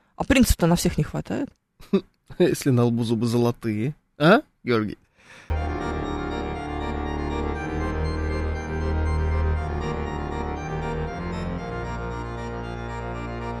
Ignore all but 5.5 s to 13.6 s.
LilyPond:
<<
  \new Staff \with { instrumentName = "Pipe organ" } { \time 4/4 \key bes \major \tempo 4 = 119 f''16 f'16 <d'' bes''>16 d16 bes''16 f'16 <d'' bes''>16 d16 f''16 f'16 <d'' bes''>16 d16 bes''16 f'16 <d'' bes''>16 d16 | g''16 g'16 <c'' c'''>16 ees16 c'''16 g'16 <c'' c'''>16 ees16 g''16 g'16 <c'' c'''>16 ees16 c'''16 g'16 <c'' c'''>16 ees16 | f''16 f'16 <d'' bes''>16 d16 bes''16 f'16 <d'' bes''>16 d16 g''16 g'16 <d'' bes''>16 bes,16 f''16 f'16 <ees'' a''>16 c16 | f''16 f'16 <d'' bes''>16 f16 bes''16 f'16 <d'' bes''>16 f16 f''16 f'16 <d'' bes''>16 f16 bes''16 f'16 <d'' bes''>16 f16 | }
  \new Staff \with { instrumentName = "Pipe organ" } { \clef bass \time 4/4 \key bes \major << { d,8 bes16 r8. bes16 r16 d,8 bes16 r8. bes16 r16 | ees,8 g16 r8. g16 r16 ees,8 g16 r8. g16 r16 | d,8 bes16 r8. bes16 r16 ees,8 bes16 r16 f,8 a16 r16 | bes,8 bes16 r16 d'16 r16 bes16 r16 f16 r16 bes16 r16 d'16 r16 bes16 r16 | } \\ { d,,2 d,,2 | ees,,2 ees,,2 | d,,2 ees,,4 f,,4 | bes,,1 | } >> }
>>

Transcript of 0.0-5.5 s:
А принцев-то на всех не хватает. Если на лбу зубы золотые. А, Георгий?